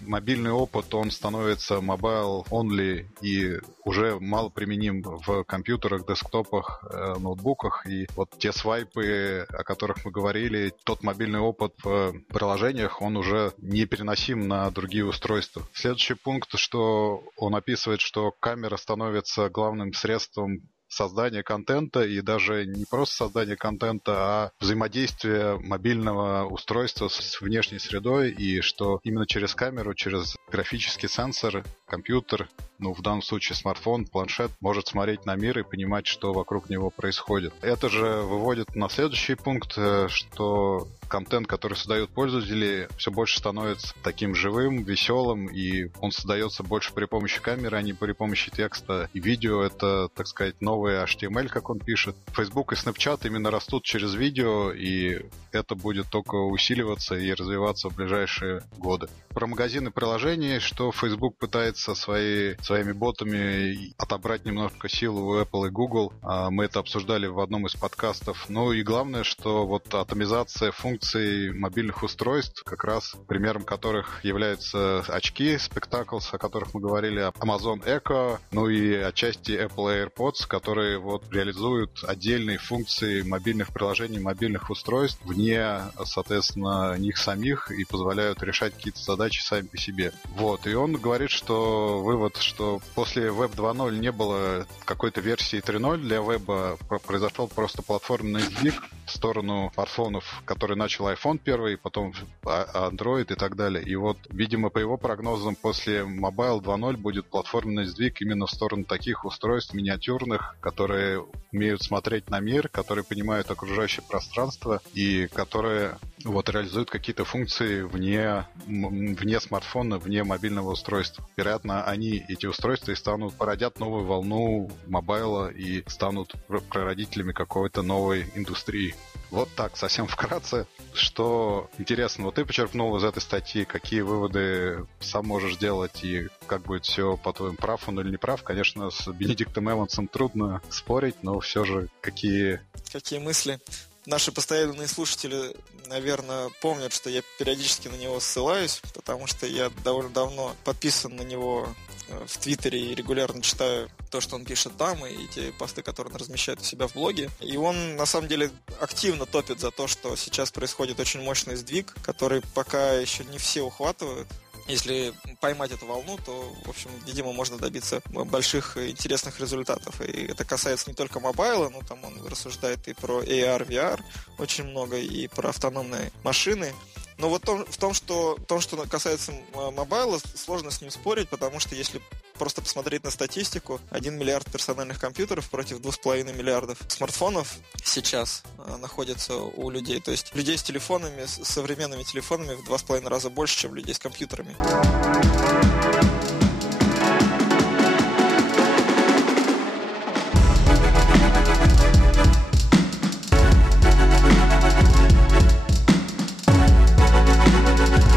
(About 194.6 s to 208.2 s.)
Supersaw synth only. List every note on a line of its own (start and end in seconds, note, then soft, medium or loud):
194.60 195.40 D4 medium
194.60 195.40 E4 medium
194.60 195.40 G#4 medium
194.60 195.40 B4 medium
194.60 195.40 F#5 loud
195.42 195.90 D4 medium
195.42 195.90 E4 medium
195.42 195.90 G#4 medium
195.42 195.90 B4 medium
195.42 195.90 D5 loud
195.93 196.01 D4 medium
195.93 196.01 E4 medium
195.93 196.01 G#4 medium
195.93 196.01 B4 medium
195.93 196.01 E5 loud
196.81 196.98 D4 medium
196.81 196.98 E4 medium
196.81 196.98 G#4 medium
196.81 196.98 B4 medium
196.81 196.98 D5 medium
197.00 197.18 C#4 medium
197.00 197.18 E4 medium
197.00 197.18 F#4 medium
197.00 197.18 A4 medium
197.00 197.18 G#5 medium
197.20 197.35 C#4 medium
197.20 197.35 E4 medium
197.20 197.35 F#4 medium
197.20 197.35 A4 medium
197.20 197.35 E5 medium
197.51 198.56 C#4 medium
197.51 198.56 E4 medium
197.51 198.56 F#4 medium
197.51 198.56 A4 medium
197.51 198.56 F#5 loud
198.58 199.06 C#4 loud
198.58 199.06 E4 medium
198.58 199.06 F#4 medium
198.58 199.06 A4 medium
198.58 199.06 C#5 loud
199.08 199.17 C#4 medium
199.08 199.17 E4 medium
199.08 199.17 F#4 medium
199.08 199.17 A4 medium
199.08 199.17 E5 loud
200.36 200.51 D4 medium
200.36 200.51 E4 medium
200.36 200.51 G#4 medium
200.36 200.51 B4 medium
200.36 200.51 E5 medium
200.66 201.72 D4 medium
200.66 201.72 E4 medium
200.66 201.72 G#4 medium
200.66 201.72 B4 medium
200.66 201.72 F#5 loud
201.74 202.22 D4 loud
201.74 202.22 E4 medium
201.74 202.22 G#4 medium
201.74 202.22 B4 medium
201.74 202.22 D5 loud
202.24 202.33 D4 medium
202.24 202.33 E4 medium
202.24 202.33 G#4 medium
202.24 202.33 B4 medium
202.24 202.33 E5 loud
203.32 203.41 C#4 medium
203.32 203.41 E4 medium
203.32 203.41 F#4 medium
203.32 203.41 A4 medium
203.32 203.41 C#5 medium
203.43 203.50 C#4 medium
203.43 203.50 E4 medium
203.43 203.50 F#4 medium
203.43 203.50 A4 medium
203.43 203.50 F#5 loud
203.52 203.67 C#4 medium
203.52 203.67 E4 medium
203.52 203.67 F#4 medium
203.52 203.67 A4 medium
203.52 203.67 E5 medium
203.82 204.88 C#4 medium
203.82 204.88 E4 medium
203.82 204.88 F#4 medium
203.82 204.88 A4 medium
203.82 204.88 F#5 loud
204.90 205.38 C#4 medium
204.90 205.38 E4 medium
204.90 205.38 F#4 medium
204.90 205.38 A4 medium
204.90 205.38 C#5 loud
205.40 205.49 C#4 medium
205.40 205.49 E4 medium
205.40 205.49 F#4 medium
205.40 205.48 A4 medium
205.40 205.48 E5 loud
206.48 206.57 C#4 medium
206.48 206.57 E4 medium
206.48 206.57 F#4 medium
206.48 206.57 A4 medium
206.48 206.57 C#5 loud
206.58 206.65 C#4 loud
206.58 206.65 E4 medium
206.58 206.65 F#4 medium
206.58 206.65 A4 medium
206.58 206.65 F#5 loud
206.68 206.83 C#4 medium
206.68 206.83 F#4 medium
206.68 206.83 A4 medium
206.68 206.83 B4 medium
206.68 206.83 E5 medium
206.98 208.04 C#4 medium
206.98 208.04 F#4 medium
206.98 208.04 A4 medium
206.98 208.04 B4 medium
206.98 208.04 F#5 loud
208.06 208.17 C#4 loud
208.06 208.17 F#4 medium
208.06 208.17 A4 medium
208.06 208.17 B4 medium
208.06 208.17 C#5 loud